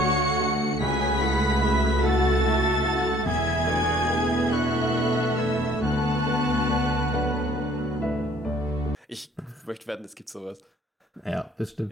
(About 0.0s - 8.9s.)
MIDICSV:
0, 0, Header, 1, 11, 480
1, 0, Start_track
1, 0, Key_signature, 3, "major"
1, 0, Tempo, 819672
1, 476, Time_signature, 6, 3, 24, 8
1, 2399, Tempo, 864553
1, 5094, End_track
2, 0, Start_track
2, 0, Title_t, "Violin section"
2, 0, Program_c, 0, 48
2, 0, Note_on_c, 0, 97, 127
2, 472, Note_on_c, 0, 95, 127
2, 475, Note_off_c, 0, 97, 0
2, 1178, Note_off_c, 0, 95, 0
2, 1189, Note_on_c, 0, 93, 127
2, 1909, Note_off_c, 0, 93, 0
2, 1916, Note_on_c, 0, 92, 127
2, 2622, Note_off_c, 0, 92, 0
2, 2635, Note_on_c, 0, 90, 106
2, 3109, Note_on_c, 0, 88, 88
2, 3112, Note_off_c, 0, 90, 0
2, 3355, Note_off_c, 0, 88, 0
2, 3355, Note_on_c, 0, 90, 106
2, 4549, Note_off_c, 0, 90, 0
2, 4811, Note_on_c, 0, 74, 61
2, 5094, Note_off_c, 0, 74, 0
2, 5094, End_track
3, 0, Start_track
3, 0, Title_t, "Flute section"
3, 0, Program_c, 1, 73
3, 0, Note_on_c, 1, 85, 118
3, 303, Note_off_c, 1, 85, 0
3, 474, Note_on_c, 1, 83, 117
3, 1179, Note_off_c, 1, 83, 0
3, 1188, Note_on_c, 1, 81, 117
3, 1909, Note_off_c, 1, 81, 0
3, 1909, Note_on_c, 1, 80, 126
3, 2618, Note_off_c, 1, 80, 0
3, 2635, Note_on_c, 1, 78, 87
3, 3112, Note_off_c, 1, 78, 0
3, 3112, Note_on_c, 1, 76, 71
3, 3345, Note_on_c, 1, 78, 93
3, 3356, Note_off_c, 1, 76, 0
3, 4543, Note_off_c, 1, 78, 0
3, 5094, End_track
4, 0, Start_track
4, 0, Title_t, "Violin section"
4, 0, Program_c, 2, 48
4, 0, Note_on_c, 2, 78, 101
4, 473, Note_off_c, 2, 78, 0
4, 476, Note_on_c, 2, 80, 105
4, 710, Note_off_c, 2, 80, 0
4, 710, Note_on_c, 2, 78, 93
4, 949, Note_on_c, 2, 76, 87
4, 952, Note_off_c, 2, 78, 0
4, 1191, Note_off_c, 2, 76, 0
4, 1193, Note_on_c, 2, 78, 96
4, 1431, Note_off_c, 2, 78, 0
4, 1431, Note_on_c, 2, 76, 84
4, 1671, Note_off_c, 2, 76, 0
4, 1674, Note_on_c, 2, 78, 90
4, 1912, Note_on_c, 2, 76, 103
4, 1913, Note_off_c, 2, 78, 0
4, 2150, Note_off_c, 2, 76, 0
4, 2158, Note_on_c, 2, 74, 86
4, 2401, Note_off_c, 2, 74, 0
4, 2401, Note_on_c, 2, 76, 93
4, 3356, Note_on_c, 2, 81, 98
4, 3357, Note_off_c, 2, 76, 0
4, 4449, Note_off_c, 2, 81, 0
4, 4818, Note_on_c, 2, 66, 74
4, 5094, Note_off_c, 2, 66, 0
4, 5094, End_track
5, 0, Start_track
5, 0, Title_t, "Oboe"
5, 0, Program_c, 3, 68
5, 0, Note_on_c, 3, 73, 119
5, 316, Note_off_c, 3, 73, 0
5, 479, Note_on_c, 3, 71, 99
5, 1204, Note_on_c, 3, 69, 109
5, 1212, Note_off_c, 3, 71, 0
5, 1908, Note_off_c, 3, 69, 0
5, 1912, Note_on_c, 3, 68, 104
5, 2638, Note_on_c, 3, 66, 81
5, 2646, Note_off_c, 3, 68, 0
5, 3115, Note_on_c, 3, 64, 74
5, 3123, Note_off_c, 3, 66, 0
5, 3352, Note_off_c, 3, 64, 0
5, 3355, Note_on_c, 3, 66, 85
5, 4548, Note_off_c, 3, 66, 0
5, 5094, End_track
6, 0, Start_track
6, 0, Title_t, "Harp"
6, 0, Program_c, 4, 46
6, 0, Note_on_c, 4, 50, 95
6, 0, Note_on_c, 4, 57, 60
6, 0, Note_on_c, 4, 62, 59
6, 0, Note_on_c, 4, 66, 74
6, 0, Note_on_c, 4, 69, 69
6, 0, Note_on_c, 4, 78, 75
6, 224, Note_off_c, 4, 66, 0
6, 231, Note_on_c, 4, 66, 69
6, 258, Note_off_c, 4, 69, 0
6, 346, Note_off_c, 4, 62, 0
6, 353, Note_on_c, 4, 62, 62
6, 469, Note_on_c, 4, 49, 89
6, 491, Note_off_c, 4, 50, 0
6, 493, Note_off_c, 4, 62, 0
6, 590, Note_on_c, 4, 61, 65
6, 709, Note_on_c, 4, 64, 67
6, 823, Note_off_c, 4, 66, 0
6, 830, Note_on_c, 4, 66, 74
6, 1068, Note_on_c, 4, 76, 73
6, 1182, Note_off_c, 4, 78, 0
6, 1189, Note_on_c, 4, 78, 76
6, 1297, Note_off_c, 4, 76, 0
6, 1304, Note_on_c, 4, 76, 67
6, 1444, Note_off_c, 4, 57, 0
6, 1537, Note_off_c, 4, 66, 0
6, 1544, Note_on_c, 4, 66, 65
6, 1656, Note_off_c, 4, 64, 0
6, 1663, Note_on_c, 4, 64, 66
6, 1787, Note_on_c, 4, 57, 70
6, 1912, Note_on_c, 4, 52, 79
6, 1927, Note_off_c, 4, 66, 0
6, 1928, Note_off_c, 4, 49, 0
6, 1928, Note_off_c, 4, 61, 0
6, 1928, Note_off_c, 4, 78, 0
6, 2020, Note_off_c, 4, 57, 0
6, 2027, Note_on_c, 4, 57, 58
6, 2150, Note_on_c, 4, 71, 67
6, 2397, Note_on_c, 4, 74, 72
6, 2516, Note_on_c, 4, 83, 64
6, 2627, Note_on_c, 4, 81, 62
6, 2750, Note_off_c, 4, 83, 0
6, 2756, Note_on_c, 4, 83, 56
6, 2869, Note_off_c, 4, 74, 0
6, 2876, Note_on_c, 4, 74, 61
6, 2992, Note_on_c, 4, 69, 61
6, 3103, Note_off_c, 4, 71, 0
6, 3110, Note_on_c, 4, 71, 61
6, 3234, Note_on_c, 4, 62, 60
6, 3353, Note_on_c, 4, 50, 82
6, 3372, Note_off_c, 4, 64, 0
6, 3372, Note_off_c, 4, 76, 0
6, 3376, Note_off_c, 4, 52, 0
6, 3471, Note_off_c, 4, 57, 0
6, 3477, Note_on_c, 4, 57, 54
6, 3590, Note_off_c, 4, 71, 0
6, 3596, Note_on_c, 4, 71, 60
6, 3716, Note_off_c, 4, 69, 0
6, 3723, Note_on_c, 4, 69, 66
6, 3836, Note_off_c, 4, 74, 0
6, 3843, Note_on_c, 4, 74, 60
6, 3953, Note_off_c, 4, 83, 0
6, 3959, Note_on_c, 4, 83, 60
6, 4197, Note_off_c, 4, 83, 0
6, 4204, Note_on_c, 4, 83, 58
6, 4320, Note_off_c, 4, 74, 0
6, 4327, Note_on_c, 4, 74, 57
6, 4438, Note_off_c, 4, 69, 0
6, 4445, Note_on_c, 4, 69, 59
6, 4567, Note_off_c, 4, 71, 0
6, 4573, Note_on_c, 4, 71, 59
6, 4690, Note_off_c, 4, 62, 0
6, 4697, Note_on_c, 4, 62, 57
6, 4793, Note_off_c, 4, 81, 0
6, 4807, Note_off_c, 4, 50, 0
6, 4814, Note_on_c, 4, 50, 64
6, 4827, Note_off_c, 4, 83, 0
6, 4829, Note_off_c, 4, 71, 0
6, 4921, Note_off_c, 4, 62, 0
6, 4928, Note_on_c, 4, 62, 44
6, 5048, Note_on_c, 4, 66, 51
6, 5094, Note_off_c, 4, 50, 0
6, 5094, Note_off_c, 4, 57, 0
6, 5094, Note_off_c, 4, 62, 0
6, 5094, Note_off_c, 4, 66, 0
6, 5094, Note_off_c, 4, 69, 0
6, 5094, Note_off_c, 4, 74, 0
6, 5094, End_track
7, 0, Start_track
7, 0, Title_t, "Viola section"
7, 0, Program_c, 5, 48
7, 0, Note_on_c, 5, 57, 87
7, 0, Note_on_c, 5, 66, 96
7, 473, Note_on_c, 5, 68, 87
7, 475, Note_off_c, 5, 66, 0
7, 475, Note_on_c, 5, 54, 89
7, 476, Note_off_c, 5, 57, 0
7, 713, Note_on_c, 5, 57, 90
7, 715, Note_off_c, 5, 54, 0
7, 946, Note_off_c, 5, 57, 0
7, 953, Note_on_c, 5, 57, 92
7, 1178, Note_off_c, 5, 68, 0
7, 1194, Note_on_c, 5, 66, 88
7, 1911, Note_off_c, 5, 57, 0
7, 1912, Note_off_c, 5, 66, 0
7, 1913, Note_on_c, 5, 64, 78
7, 1914, Note_on_c, 5, 59, 89
7, 2149, Note_on_c, 5, 66, 92
7, 2150, Note_off_c, 5, 64, 0
7, 2394, Note_on_c, 5, 68, 83
7, 2396, Note_off_c, 5, 66, 0
7, 2626, Note_off_c, 5, 68, 0
7, 2628, Note_on_c, 5, 69, 82
7, 3335, Note_off_c, 5, 59, 0
7, 3353, Note_off_c, 5, 69, 0
7, 3356, Note_on_c, 5, 59, 78
7, 3357, Note_on_c, 5, 71, 76
7, 4674, Note_off_c, 5, 59, 0
7, 4697, Note_off_c, 5, 71, 0
7, 4815, Note_on_c, 5, 57, 73
7, 5094, Note_off_c, 5, 57, 0
7, 5094, End_track
8, 0, Start_track
8, 0, Title_t, "Grand piano"
8, 0, Program_c, 6, 0
8, 0, Control_c, 6, 64, 127
8, 0, Note_on_c, 6, 38, 84
8, 0, Note_on_c, 6, 57, 55
8, 0, Note_on_c, 6, 62, 60
8, 0, Note_on_c, 6, 66, 73
8, 1, Note_off_c, 6, 66, 0
8, 1, Note_on_c, 6, 66, 63
8, 211, Note_off_c, 6, 57, 0
8, 213, Note_off_c, 6, 62, 0
8, 214, Note_off_c, 6, 66, 0
8, 233, Note_on_c, 6, 57, 60
8, 237, Note_on_c, 6, 62, 61
8, 241, Note_on_c, 6, 66, 72
8, 450, Note_off_c, 6, 57, 0
8, 452, Note_off_c, 6, 62, 0
8, 454, Note_off_c, 6, 66, 0
8, 469, Note_on_c, 6, 37, 79
8, 486, Control_c, 6, 64, 0
8, 488, Note_off_c, 6, 38, 0
8, 597, Control_c, 6, 64, 127
8, 705, Note_off_c, 6, 37, 0
8, 706, Note_on_c, 6, 57, 69
8, 708, Note_on_c, 6, 64, 57
8, 711, Note_on_c, 6, 66, 63
8, 927, Note_off_c, 6, 57, 0
8, 928, Note_off_c, 6, 64, 0
8, 929, Note_off_c, 6, 66, 0
8, 951, Note_on_c, 6, 57, 56
8, 952, Note_on_c, 6, 64, 52
8, 956, Note_on_c, 6, 66, 56
8, 1168, Note_off_c, 6, 57, 0
8, 1169, Note_off_c, 6, 64, 0
8, 1171, Note_off_c, 6, 66, 0
8, 1193, Note_on_c, 6, 57, 70
8, 1194, Note_on_c, 6, 64, 67
8, 1196, Note_on_c, 6, 66, 74
8, 1408, Note_off_c, 6, 57, 0
8, 1408, Note_off_c, 6, 64, 0
8, 1410, Note_off_c, 6, 66, 0
8, 1429, Note_on_c, 6, 57, 49
8, 1430, Note_on_c, 6, 64, 58
8, 1434, Note_on_c, 6, 66, 54
8, 1646, Note_off_c, 6, 57, 0
8, 1646, Note_off_c, 6, 64, 0
8, 1649, Note_off_c, 6, 66, 0
8, 1665, Note_on_c, 6, 57, 61
8, 1666, Note_on_c, 6, 64, 55
8, 1669, Note_on_c, 6, 66, 67
8, 1885, Note_off_c, 6, 57, 0
8, 1885, Note_off_c, 6, 64, 0
8, 1887, Note_off_c, 6, 66, 0
8, 1907, Note_on_c, 6, 40, 81
8, 1922, Control_c, 6, 64, 0
8, 2012, Control_c, 6, 64, 127
8, 2145, Note_off_c, 6, 40, 0
8, 2149, Note_on_c, 6, 57, 59
8, 2152, Note_on_c, 6, 62, 61
8, 2154, Note_on_c, 6, 71, 60
8, 2373, Note_off_c, 6, 57, 0
8, 2375, Note_off_c, 6, 62, 0
8, 2376, Note_off_c, 6, 71, 0
8, 2394, Note_on_c, 6, 57, 55
8, 2394, Note_on_c, 6, 62, 53
8, 2397, Note_on_c, 6, 71, 58
8, 2609, Note_off_c, 6, 57, 0
8, 2609, Note_off_c, 6, 62, 0
8, 2611, Note_off_c, 6, 71, 0
8, 2624, Note_on_c, 6, 57, 54
8, 2626, Note_on_c, 6, 62, 61
8, 2628, Note_on_c, 6, 71, 64
8, 2843, Note_off_c, 6, 57, 0
8, 2844, Note_off_c, 6, 62, 0
8, 2845, Note_off_c, 6, 71, 0
8, 2865, Note_on_c, 6, 57, 48
8, 2867, Note_on_c, 6, 62, 49
8, 2868, Note_on_c, 6, 71, 58
8, 3087, Note_off_c, 6, 57, 0
8, 3088, Note_off_c, 6, 62, 0
8, 3088, Note_off_c, 6, 71, 0
8, 3105, Note_on_c, 6, 57, 52
8, 3107, Note_on_c, 6, 62, 49
8, 3110, Note_on_c, 6, 71, 62
8, 3330, Note_off_c, 6, 57, 0
8, 3331, Note_off_c, 6, 62, 0
8, 3333, Note_off_c, 6, 71, 0
8, 3349, Note_on_c, 6, 38, 71
8, 3367, Control_c, 6, 64, 0
8, 3469, Control_c, 6, 64, 127
8, 3589, Note_off_c, 6, 38, 0
8, 3600, Note_on_c, 6, 57, 53
8, 3602, Note_on_c, 6, 62, 52
8, 3603, Note_on_c, 6, 71, 59
8, 3820, Note_off_c, 6, 57, 0
8, 3821, Note_off_c, 6, 62, 0
8, 3822, Note_off_c, 6, 71, 0
8, 3836, Note_on_c, 6, 57, 45
8, 3841, Note_on_c, 6, 62, 47
8, 3842, Note_on_c, 6, 71, 51
8, 4059, Note_off_c, 6, 57, 0
8, 4062, Note_off_c, 6, 62, 0
8, 4062, Note_off_c, 6, 71, 0
8, 4083, Note_on_c, 6, 57, 60
8, 4085, Note_on_c, 6, 78, 85
8, 4088, Note_on_c, 6, 62, 58
8, 4088, Note_on_c, 6, 71, 64
8, 4304, Note_off_c, 6, 57, 0
8, 4307, Note_off_c, 6, 62, 0
8, 4307, Note_off_c, 6, 71, 0
8, 4328, Note_on_c, 6, 57, 51
8, 4332, Note_on_c, 6, 62, 45
8, 4333, Note_on_c, 6, 71, 53
8, 4549, Note_off_c, 6, 57, 0
8, 4549, Note_off_c, 6, 78, 0
8, 4551, Note_off_c, 6, 62, 0
8, 4552, Note_off_c, 6, 71, 0
8, 4575, Note_on_c, 6, 57, 56
8, 4575, Note_on_c, 6, 62, 52
8, 4576, Note_on_c, 6, 76, 79
8, 4580, Note_on_c, 6, 71, 57
8, 4789, Note_off_c, 6, 57, 0
8, 4789, Note_off_c, 6, 62, 0
8, 4791, Note_off_c, 6, 71, 0
8, 4795, Note_off_c, 6, 76, 0
8, 4814, Note_on_c, 6, 38, 58
8, 4814, Note_on_c, 6, 74, 75
8, 4819, Control_c, 6, 64, 0
8, 4926, Control_c, 6, 64, 127
8, 5037, Note_off_c, 6, 38, 0
8, 5039, Note_off_c, 6, 74, 0
8, 5041, Note_on_c, 6, 57, 43
8, 5043, Note_on_c, 6, 66, 47
8, 5047, Note_on_c, 6, 74, 47
8, 5094, Note_off_c, 6, 57, 0
8, 5094, Note_off_c, 6, 66, 0
8, 5094, Note_off_c, 6, 74, 0
8, 5094, End_track
9, 0, Start_track
9, 0, Title_t, "French horn section"
9, 0, Program_c, 7, 60
9, 0, Note_on_c, 7, 57, 91
9, 0, Note_on_c, 7, 66, 94
9, 454, Note_off_c, 7, 66, 0
9, 470, Note_on_c, 7, 66, 100
9, 1807, Note_off_c, 7, 57, 0
9, 1807, Note_off_c, 7, 66, 0
9, 1906, Note_on_c, 7, 57, 101
9, 1909, Note_on_c, 7, 64, 103
9, 3333, Note_off_c, 7, 64, 0
9, 3358, Note_on_c, 7, 59, 81
9, 4060, Note_off_c, 7, 57, 0
9, 4063, Note_off_c, 7, 59, 0
9, 4086, Note_on_c, 7, 54, 76
9, 4550, Note_off_c, 7, 54, 0
9, 4563, Note_on_c, 7, 52, 78
9, 4805, Note_off_c, 7, 52, 0
9, 4805, Note_on_c, 7, 50, 79
9, 5094, Note_off_c, 7, 50, 0
9, 5094, End_track
10, 0, Start_track
10, 0, Title_t, "Cello section"
10, 0, Program_c, 8, 48
10, 0, Note_on_c, 8, 38, 84
10, 476, Note_on_c, 8, 37, 83
10, 478, Note_off_c, 8, 38, 0
10, 1888, Note_off_c, 8, 37, 0
10, 1911, Note_on_c, 8, 40, 80
10, 3334, Note_off_c, 8, 40, 0
10, 3351, Note_on_c, 8, 38, 82
10, 4672, Note_off_c, 8, 38, 0
10, 4811, Note_on_c, 8, 38, 66
10, 5094, Note_off_c, 8, 38, 0
10, 5094, End_track
11, 0, Start_track
11, 0, Title_t, "Double bass section"
11, 0, Program_c, 10, 48
11, 0, Note_on_c, 10, 38, 84
11, 475, Note_on_c, 10, 37, 87
11, 477, Note_off_c, 10, 38, 0
11, 1888, Note_off_c, 10, 37, 0
11, 1912, Note_on_c, 10, 28, 86
11, 3334, Note_off_c, 10, 28, 0
11, 3353, Note_on_c, 10, 38, 78
11, 4673, Note_off_c, 10, 38, 0
11, 4814, Note_on_c, 10, 38, 65
11, 5094, Note_off_c, 10, 38, 0
11, 5094, End_track
0, 0, End_of_file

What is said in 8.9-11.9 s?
Ich möchte wetten, es gibt sowas. Ja, bestimmt.